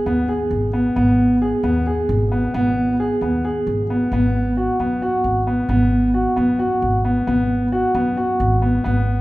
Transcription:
0.06 upright bass D#2, grand piano B3
0.29 grand piano G#4
0.51 upright bass G#1
0.73 grand piano B3
0.96 upright bass G#1, grand piano B3
1.42 grand piano G#4
1.63 upright bass D#2, grand piano B3
1.87 grand piano G#4
2.09 upright bass G#1
2.32 grand piano B3
2.54 upright bass G#1, grand piano B3
3.00 grand piano G#4
3.21 upright bass D#2, grand piano B3
3.45 grand piano G#4
3.67 upright bass G#1
3.90 grand piano B3
4.12 upright bass G#1, grand piano B3
4.57 grand piano F#4
4.79 upright bass F#2, grand piano B3
5.02 grand piano F#4
5.24 upright bass G#1
5.47 grand piano B3
5.69 upright bass G#1, grand piano B3
6.14 grand piano F#4
6.36 upright bass F#2, grand piano B3
6.59 grand piano F#4
6.82 upright bass G#1
7.05 grand piano B3
7.27 upright bass G#1, grand piano B3
7.72 grand piano F#4
7.95 upright bass F#2, grand piano B3
8.17 grand piano F#4
8.40 upright bass G#1
8.62 grand piano B3
8.84 upright bass G#1, grand piano B3

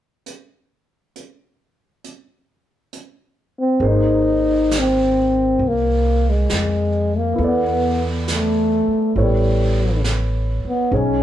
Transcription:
0.26 closed hi-hat
1.16 closed hi-hat
2.04 closed hi-hat
2.93 closed hi-hat
3.60 trombone C4
3.80 upright bass G#1, grand piano A#3 D#4 G#4 C5, brush sweep
3.88 trombone D#4
4.71 snare, hi-hat pedal
4.79 trombone C4
5.59 upright bass C2, brush sweep
5.68 trombone A#3
6.30 trombone G#3
6.49 upright bass F2, snare, hi-hat pedal
7.18 trombone A#3
7.33 grand piano B3 E4
7.38 upright bass E2, grand piano A4, brush sweep
7.44 trombone B3, grand piano D5
8.28 snare, hi-hat pedal
8.35 trombone A3
8.87 muted upright bass stroke
9.16 upright bass A1, grand piano B3 E4 A4 C#5, brush sweep
9.22 trombone G3
10.04 snare, hi-hat pedal
10.65 trombone B3, muted upright bass stroke
10.92 upright bass B1, grand piano C#4 D#4 G#4 C#5, brush sweep
10.96 trombone C#4

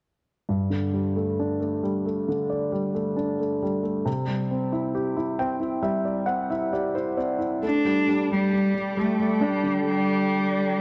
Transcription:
0.49 grand piano G2
0.70 grand piano D3
0.93 grand piano G3
1.16 grand piano A3
1.39 grand piano D4
1.60 grand piano A3
1.83 grand piano G3
2.06 grand piano A3
2.29 grand piano D3
2.50 grand piano D5
2.72 grand piano G3
2.94 grand piano A3
3.17 grand piano D4
3.39 grand piano A3
3.62 grand piano G3
3.83 grand piano A3
4.05 grand piano C3
4.27 grand piano G3
4.51 grand piano C4
4.72 grand piano E4
4.95 grand piano G4
5.17 grand piano E4
5.39 grand piano C4 G5
5.60 grand piano E4
5.82 grand piano G3 E5
6.05 grand piano D5
6.26 grand piano C4 F#5
6.50 grand piano E4 E5
6.73 grand piano G4 D5
6.95 grand piano E4 C5
7.17 grand piano C4 D5
7.39 grand piano E4
7.63 grand piano A3, cello D4, ambient pad A4 D5 G5 D6
7.85 grand piano G3
8.07 grand piano G3
8.31 grand piano G3, cello G3
8.53 grand piano G3
8.74 grand piano G3
8.97 grand piano G3, cello A3
9.20 grand piano G3
9.41 cello G3, grand piano D4
9.63 grand piano D3
9.89 cello G3

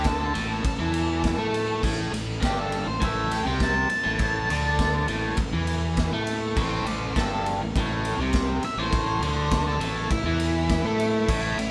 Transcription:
Already playing: fingered electric bass D2, overdriven electric guitar D3
0.04 lead electric guitar A4, kick, snare, ride
0.34 fingered electric bass A1, overdriven electric guitar A2, ride
0.64 fingered electric bass A1, overdriven electric guitar A2, kick, ride
0.79 fingered electric bass E2, overdriven electric guitar E3
0.94 ride
1.24 kick, snare, ride
1.37 fingered electric bass A2, overdriven electric guitar A3
1.54 ride
1.83 fingered electric bass A1, overdriven electric guitar A2, kick, crash
2.13 fingered electric bass A1, overdriven electric guitar A2, ride
2.41 fingered electric bass G1, overdriven electric guitar G2, lead electric guitar G4, kick, snare, ride
2.59 lead electric guitar A4
2.72 ride
2.86 fingered electric bass A1, overdriven electric guitar A2, lead electric guitar C5
3.01 fingered electric bass A1, overdriven electric guitar A2, lead electric guitar E5, kick, ride
3.31 lead electric guitar G5, ride
3.46 fingered electric bass C2, overdriven electric guitar C3
3.60 lead electric guitar A5, kick, snare, ride
3.90 muted overdriven electric guitar stroke, muted fingered electric bass stroke, ride
4.04 fingered electric bass A1, overdriven electric guitar A2
4.19 kick, ride
4.49 fingered electric bass D2, overdriven electric guitar D3, ride
4.79 kick, snare, ride
5.08 fingered electric bass A1, overdriven electric guitar A2, ride
5.37 fingered electric bass A1, overdriven electric guitar A2, kick, ride
5.53 fingered electric bass E2, overdriven electric guitar E3
5.67 ride
5.97 kick, snare, ride
6.12 fingered electric bass A2, overdriven electric guitar A3
6.27 ride
6.57 fingered electric bass A1, overdriven electric guitar A2, lead electric guitar G4 E5, kick, crash
6.83 fingered electric bass A1, overdriven electric guitar A2, lead electric guitar E4 C5, ride
7.16 fingered electric bass G1, overdriven electric guitar G2, lead electric guitar A4, kick, snare, ride
7.46 ride
7.59 fingered electric bass A1, overdriven electric guitar A2
7.76 fingered electric bass A1, overdriven electric guitar A2, kick, ride
8.05 ride
8.18 fingered electric bass C2, overdriven electric guitar C3
8.33 kick, snare, ride
8.63 lead electric guitar E5, muted fingered electric bass stroke, muted overdriven electric guitar stroke, ride
8.77 fingered electric bass A1, overdriven electric guitar A2, lead electric guitar C5
8.92 kick, ride
9.20 fingered electric bass D2, overdriven electric guitar D3, ride
9.51 kick, snare, ride
9.67 lead electric guitar A4
9.80 fingered electric bass A1, overdriven electric guitar A2, ride
10.11 fingered electric bass A1, overdriven electric guitar A2, lead electric guitar E4, kick, ride
10.24 fingered electric bass E2, overdriven electric guitar E3
10.40 ride
10.69 kick, snare, ride
10.84 fingered electric bass A2, overdriven electric guitar A3
11.00 ride
11.28 fingered electric bass A1, overdriven electric guitar A2, kick, crash
11.58 fingered electric bass A1, overdriven electric guitar A2, ride

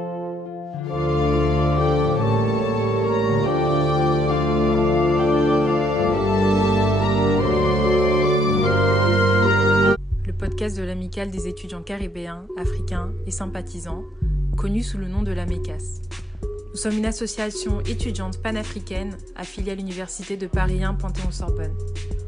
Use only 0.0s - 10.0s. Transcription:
Already playing: bassoon F3, harp F3 C4 F5, clarinet F4, cor anglais A4
0.00 harp A4
0.45 harp F4
0.73 harp D3
0.78 harp D4 F4
0.86 cello section D3, bassoon F3, viola section F3 D4, harp A4, clarinet A4, violin section D5 F5, flute D6
0.91 double bass section D2, french horn section A3 A4, cor anglais F4
1.34 viola section A3 F4
1.77 viola section F3 D4, cor anglais G4, violin section G5
2.04 harp A2
2.09 harp C#4
2.13 harp G4
2.18 double bass section A1, cello section A2, bassoon G3, viola section A3 C#4, french horn section A#3 G4, harp A#4, clarinet A#4, violin section C#5 A5
2.22 cor anglais A4, flute C#6
2.63 viola section G3 A#3
3.04 viola section A3 C#4, cor anglais A#4, violin section A#5
3.29 harp D3
3.34 harp D4
3.38 harp F4 A4
3.45 cello section D2, double bass section D2, viola section D3 D4, bassoon F3, french horn section A3 F4, cor anglais G4, clarinet A4, violin section D5 G5, flute D6
3.88 viola section F3 F4
4.31 viola section D3 D4, cor anglais F4, violin section F5
4.74 viola section F3 F4, cor anglais D4, violin section D5 F5
5.19 viola section D3 D4, violin section G5
5.67 viola section F3 F4, violin section F5
5.96 harp G2
6.01 harp D4
6.05 harp G4
6.10 cor anglais A4, harp A#4, violin section E5 A5
6.14 double bass section G1, cello section G2, viola section G3 D4, bassoon G3, french horn section A#3 G4, clarinet A#4
6.60 viola section A#3 G4
6.99 viola section G3 D4, cor anglais A#4, violin section A#5
7.24 harp D3
7.28 harp D4
7.33 harp F#4
7.38 harp A4, cor anglais C5, violin section D5
7.43 cello section D2, double bass section D2, bassoon F#3, viola section F#3 F#4, french horn section A3 F#4, clarinet A4, violin section C6
7.85 viola section A3 A4
8.24 viola section F#3 F#4, cor anglais D5, violin section D6
8.47 harp G2
8.52 harp D4
8.56 harp F4
8.61 cello section G2, viola section G3 G4, french horn section A#3 G4, harp A#4, clarinet A#4, violin section A#4 C6, flute F6
8.65 double bass section G1, bassoon G3, cor anglais C5
9.05 viola section A#3 F4
9.45 viola section G3 G4, cor anglais A#4, violin section A#5
9.86 viola section A#3 F4, cor anglais G4, violin section G5

